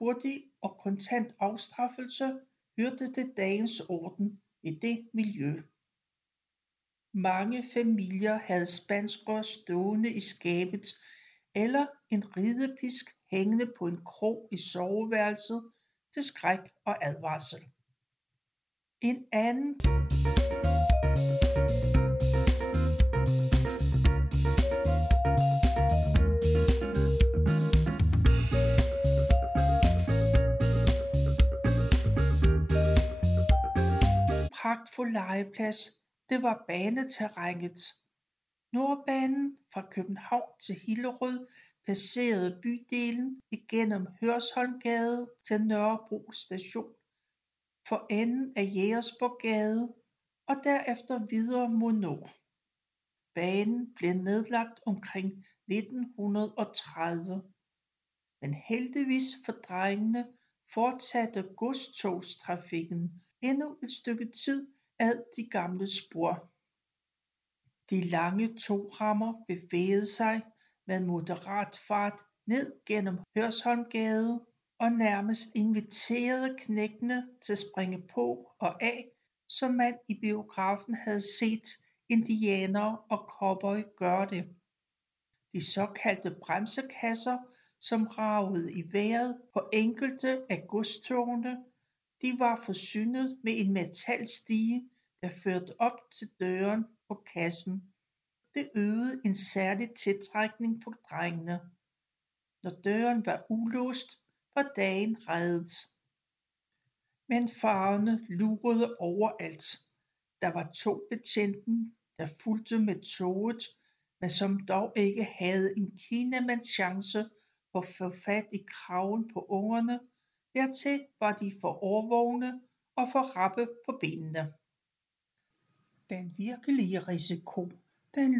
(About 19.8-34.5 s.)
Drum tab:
CC |----------------|----------------|----------------|----------------|
HH |x-o-x-o-x-o-x-o-|x-o-x-o-x-o-x-o-|x-o-x-o-x-o-x-o-|x-o-x-o-x-o-----|
SD |----o-------o---|----o-------oo--|----o-------o---|----o-------o---|
T1 |----------------|----------------|----------------|-------------o--|
T2 |----------------|----------------|----------------|--------------o-|
FT |----------------|----------------|----------------|---------------o|
BD |o---o---o---o---|o---o---o---o---|o---o---o---o---|o---o---o---o---|

CC |x---------------|----------------|----------------|
HH |--o-x-o-x-o-x-o-|x-o-x-o-x-o-x-o-|x-o-x-o-x-o-x-o-|
SD |----o-------oo--|----o-------o---|----o-------o---|
T1 |----------------|----------------|----------------|
T2 |----------------|----------------|----------------|
FT |----------------|----------------|----------------|
BD |o---o---o---o---|o---o---o---o---|o---o---o---o---|